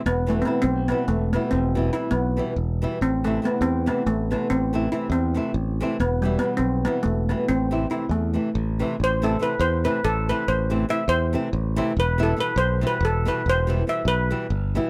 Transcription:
<<
  \new Staff \with { instrumentName = "Steel pan" } { \time 7/8 \key a \minor \tempo 4 = 141 b8 a16. c'32 b8 c'8 b8 a8 b8 | c'4 e'8 b4. r8 | c'8 a8 b8 c'8 b8 a8 b8 | c'4 e'8 c'4. r8 |
b8 g8 b8 c'8 b8 a8 b8 | c'4 e'8 a4. r8 | c''8 a'8 b'8 c''8 b'8 a'8 b'8 | c''4 e''8 c''4. r8 |
b'8 a'8 b'8 c''8 b'8 a'8 b'8 | c''4 e''8 b'4. r8 | }
  \new Staff \with { instrumentName = "Nylon-string guitar" } { \clef bass \time 7/8 \key a \minor r8 <b, e g b e'>8 <b, e g b e'>8 r8 <b, e g b e'>8 r8 <b, e g b e'>8 | r8 <b, e g b e'>8 <b, e g b e'>8 r8 <b, e g b e'>8 r8 <b, e g b e'>8 | r8 <c e a c' e'>8 <c e a c' e'>8 r8 <c e a c' e'>8 r8 <c e a c' e'>8 | r8 <c e a c' e'>8 <c e a c' e'>8 r8 <c e a c' e'>8 r8 <c e a c' e'>8 |
r8 <b, e g b e'>8 <b, e g b e'>8 r8 <b, e g b e'>8 r8 <b, e g b e'>8 | r8 <c e a c' e'>8 <c e a c' e'>8 r8 <c e a c' e'>8 r8 <c e a c' e'>8 | r8 <c e a c' e'>8 <c e a c' e'>8 r8 <c e a c' e'>8 r8 <c e a c' e'>8 | r8 <c e a c' e'>8 <c e a c' e'>8 r8 <c e a c' e'>8 r8 <c e a c' e'>8 |
r8 <b, e g b e'>8 <b, e g b e'>8 r8 <b, e g b e'>8 r8 <b, e g b e'>8 | r8 <b, e g b e'>8 <b, e g b e'>8 r8 <b, e g b e'>8 r8 <b, e g b e'>8 | }
  \new Staff \with { instrumentName = "Fingered electric bass" } { \clef bass \time 7/8 \key a \minor e,,4. b,,4 e,,4 | e,,4. b,,4 e,,4 | a,,4. e,4 a,,4 | a,,4. e,4 a,,4 |
e,,4. b,,4 e,,4 | a,,4. e,4 a,,4 | a,,4. e,4 a,,4 | a,,4. e,4 a,,4 |
e,,4. b,,4 e,,4 | e,,4. b,,4 g,,4 | }
>>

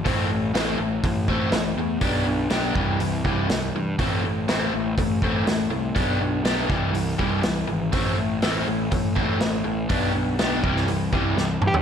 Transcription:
<<
  \new Staff \with { instrumentName = "Lead electric guitar" } { \time 4/4 \key a \minor \tempo 4 = 122 r1 | r1 | r1 | r1 |
r1 | r2. r8 g'8 | }
  \new Staff \with { instrumentName = "Overdriven electric guitar" } { \clef bass \time 4/4 \key a \minor <a, a c'>8 <a, a>8 <a, a c'>8 <a, a>8 <a, a>8 <a, a c'>8 <a, a>8 <a, a>8 | <b d' g'>8 <b d'>8 <b d' g'>8 <c e g>8 <c e>8 <c e g>8 <c e>8 <c e>8 | <a, a c'>8 <a, a>8 <a, a c'>8 <a, a>8 <a, a>8 <a, a c'>8 <a, a>8 <a, a>8 | <b d' g'>8 <b d'>8 <b d' g'>8 <c e g>8 <c e>8 <c e g>8 <c e>8 <c e>8 |
<a, a c'>8 <a, a>8 <a, a c'>8 <a, a>8 <a, a>8 <a, a c'>8 <a, a>8 <a, a>8 | <b d' g'>8 <b d'>8 <b d' g'>8 <c e g>8 <c e>8 <c e g>8 <c e>8 <c e>8 | }
  \new Staff \with { instrumentName = "Picked electric bass" } { \clef bass \time 4/4 \key a \minor a,,8 a,,8 a,,8 a,,8 a,,8 a,,8 a,,8 e,8 | b,,8 b,,8 b,,8 c,8 c,8 c,8 c,8 g,8 | a,,8 a,,8 a,,8 a,,8 a,,8 a,,8 a,,8 c,8 | b,,8 b,,8 b,,8 c,8 c,8 c,8 c,8 gis,,8 |
a,,8 a,,8 a,,8 a,,8 a,,8 a,,8 a,,8 a,,8 | b,,8 b,,8 b,,8 c,8 c,8 c,8 c,8 g,8 | }
  \new DrumStaff \with { instrumentName = "Drums" } \drummode { \time 4/4 <hho bd>4 <hho sn>4 <hho bd>8 bd8 <hho sn>4 | <hho bd>4 <hho sn>8 bd8 hho8 bd8 <hho sn>4 | <hho bd>4 <hho sn>4 <hho bd>8 bd8 <hho sn>4 | <hho bd>4 <hho sn>8 bd8 hho8 bd8 <hho sn>4 |
<hho bd>4 <hho sn>4 <hho bd>8 bd8 <hho sn>4 | <hho bd>4 <hho sn>8 bd16 sn16 hho8 bd8 sn8 toml16 tomfh16 | }
>>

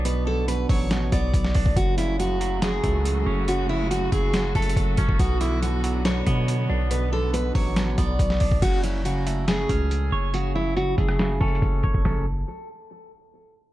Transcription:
<<
  \new Staff \with { instrumentName = "Steel-string acoustic guitar" } { \time 4/4 \key fis \minor \tempo 4 = 140 b'8 a'8 b'8 cis''4 d''4. | fis'8 e'8 fis'4 gis'2 | fis'8 e'8 fis'8 gis'4 a'4. | fis'8 e'8 fis'4 cis''2 |
b'8 a'8 b'8 cis''4 d''4. | fis'8 e'8 fis'4 gis'2 | fis'8 e'8 fis'8 gis'4 a'4. | a'8 r2. r8 | }
  \new Staff \with { instrumentName = "String section" } { \clef bass \time 4/4 \key fis \minor << { r1 | <fis fis'>1~ | <fis fis'>1~ | <fis fis'>1~ |
<fis fis'>1 | r1 | r1 | r1 | } \\ { r1 | <cis a>1~ | <cis a>1 | <d b>1~ |
<d b>1 | r1 | r1 | r1 | } >> }
  \new Staff \with { instrumentName = "Clean electric guitar" } { \clef bass \time 4/4 \key fis \minor <b, b d'>8 d8 b,8 fis8 b,8 b4 d'8 | fis,8 cis8 fis,8 fis8 fis,8 a4 cis'8 | fis,8 cis8 fis,8 fis8 fis,8 a4 cis'8 | b,8 d8 b,8 fis8 b,8 b4 d'8 |
b,8 d8 b,8 fis8 b,8 b4 d'8 | cis8 fis8 cis8 a8 cis8 cis'4 cis''8 | cis8 fis8 cis8 a8 cis8 cis'4 cis''8 | <cis fis a cis'>8 r2. r8 | }
  \new Staff \with { instrumentName = "808-style bass" } { \clef bass \time 4/4 \key fis \minor b,,4. a,,4 b,,8 b,,8 b,,16 b,,16 | fis,,2~ fis,,8 cis,4 fis,,8~ | fis,,4. fis,,4 fis,,8 fis,,8 fis,,16 fis,,16 | b,,2~ b,,8 b,4 b,,8~ |
b,,4. a,,4 b,,8 b,,8 b,,16 b,,16 | fis,,2~ fis,,8 cis,4 fis,,8~ | fis,,4. fis,,4 fis,,8 fis,,8 fis,,16 fis,,16 | fis,,4 r2. | }
  \new DrumStaff \with { instrumentName = "Drums" } \drummode { \time 4/4 hh4 hh8 <hho bd>8 <hh sn>8 <hh bd>8 <hh bd>16 sn16 <hho bd>16 bd16 | <hh bd>8 hh8 hh8 hh8 <hh sn>8 <hh bd>8 hh4 | hh4 hh8 <hh bd>8 \tuplet 3/2 { <hh sn>16 r16 r16 <hh bd>16 hh16 hh16 } <hh bd>8 <hh bd>16 bd16 | <hh bd>8 hh8 hh8 hh8 <hh sn>8 <hh bd>8 hh4 |
hh4 hh8 <hho bd>8 <hh sn>8 <hh bd>8 <hh bd>16 sn16 <hho bd>16 bd16 | <cymc hh bd>8 hh8 hh8 hh8 <hh sn>8 <hh bd>8 hh4 | hh4 hh8 <hh bd>16 ss16 \tuplet 3/2 { <hh sn>16 r16 r16 <hh bd>16 hh16 hh16 } <hh bd>8 <hh bd>16 bd16 | <hho sn tomfh>4 r4 r4 r4 | }
>>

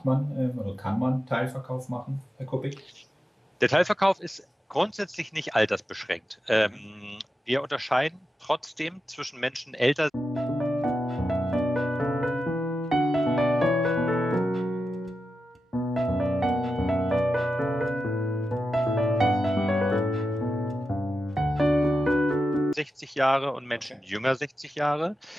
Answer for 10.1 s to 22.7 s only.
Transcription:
<<
  \new Staff \with { instrumentName = "Grand piano" } { \time 6/8 \key b \minor \tempo 4. = 86 << { r8 e''8 d''8 fis''4 e''8 | d''8 b'8 a'8 b'4. | fis''8 e''8 d''8 cis''8 b'8 a'8 | ais'2~ ais'8 r8 |
r8 e''8 d''8 fis''4 e''8 | d''8 b'8 a'8 b'4. | \key d \major r8 e''8 d''8 fis''8 e''8 cis''16 b'16 | a'4. r4. |
fis''8 d''4 b'8 a'4 | } \\ { d'4. e'4. | d'2. | fis'4. e'4. | r2. |
b4. ais4. | b2. | b4. b4. | cis'2. |
r2. | } >> }
  \new Staff \with { instrumentName = "Grand piano" } { \clef bass \time 6/8 \key b \minor b,8. d8. b,8. fis,8. | b,4 cis4 e4 | d8. b,8. e8. b,8. | <fis cis' fis'>4. r4. |
b,8. fis,8. b,8. fis,8. | b,4 cis4 a,4 | \key d \major b,8. a,8. g,8. g8. | a,4 b,4 g,4 |
d,8 <d d' fis'>8 <d d' fis'>8 <d d' fis'>8 <d d' fis'>8 <d d' fis'>8 | }
>>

